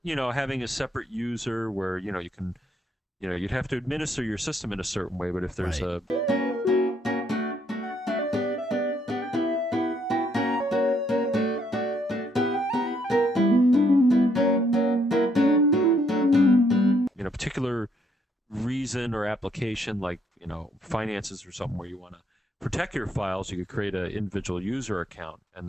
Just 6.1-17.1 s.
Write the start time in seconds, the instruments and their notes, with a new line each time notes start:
6.15 soft synth lead D5
6.27 nylon-string guitar A#3 C#4 F#4, soft synth lead C#5
6.39 soft synth lead B4
6.51 soft synth lead A#4
6.65 nylon-string guitar A#3 C#4 E4, soft synth lead F#4
7.05 nylon-string guitar A#3 C#4 F#4
7.29 nylon-string guitar A3 D4 F#4
7.69 nylon-string guitar A3 D4 F#4
7.83 soft synth lead F#5
8.07 nylon-string guitar A3 D4 F#4, soft synth lead E5
8.19 soft synth lead D5
8.33 nylon-string guitar B3 D4 G4
8.58 soft synth lead E5
8.71 nylon-string guitar B3 D4 G4, soft synth lead D5
9.08 nylon-string guitar B3 D4 G4, soft synth lead F#5
9.22 soft synth lead G5
9.33 nylon-string guitar B3 E4 G4, soft synth lead E5
9.72 nylon-string guitar B3 E4 G4, soft synth lead F#5
10.10 nylon-string guitar B3 E4 F#4, soft synth lead G5
10.34 nylon-string guitar A#3 C#4 F#4, soft synth lead A#5
10.60 soft synth lead C#5
10.71 nylon-string guitar A#3 C#4 F#4
11.09 nylon-string guitar A#3 C#4 F#4
11.33 nylon-string guitar A3 D4 F#4, soft synth lead D5
11.58 soft synth lead E5 F#5
11.72 nylon-string guitar A3 D4 F#4, soft synth lead D5
12.09 nylon-string guitar A3 D4 F#4
12.35 nylon-string guitar B3 E4 G4, soft synth lead F#5
12.53 soft synth lead G5
12.69 nylon-string guitar B3, soft synth lead A#5
12.74 nylon-string guitar E4 G4
12.86 soft synth lead B5
13.04 soft synth lead G5
13.10 nylon-string guitar B3 E4 A#4
13.35 nylon-string guitar G3 B3 E4, soft synth lead G3
13.51 soft synth lead B3
13.73 nylon-string guitar G3 B3 E4, soft synth lead D4
13.89 soft synth lead C#4
14.00 soft synth lead B3
14.10 nylon-string guitar G3 B3 E4
14.26 soft synth lead A#3
14.35 nylon-string guitar F#3 A#3 C#4
14.73 nylon-string guitar F#3 A#3 C#4
15.11 nylon-string guitar F#3 A#3 E4
15.35 nylon-string guitar F#3 A3 D4, soft synth lead C#4
15.47 soft synth lead D4
15.72 nylon-string guitar F#3 A3 D4, soft synth lead F#4
15.84 soft synth lead E4
15.97 soft synth lead D4
16.08 nylon-string guitar F#3 A3 D4
16.22 soft synth lead C#4
16.33 nylon-string guitar G3 B3 D4
16.46 soft synth lead B3
16.59 soft synth lead A#3
16.70 nylon-string guitar G3 B3 D4
16.84 soft synth lead B3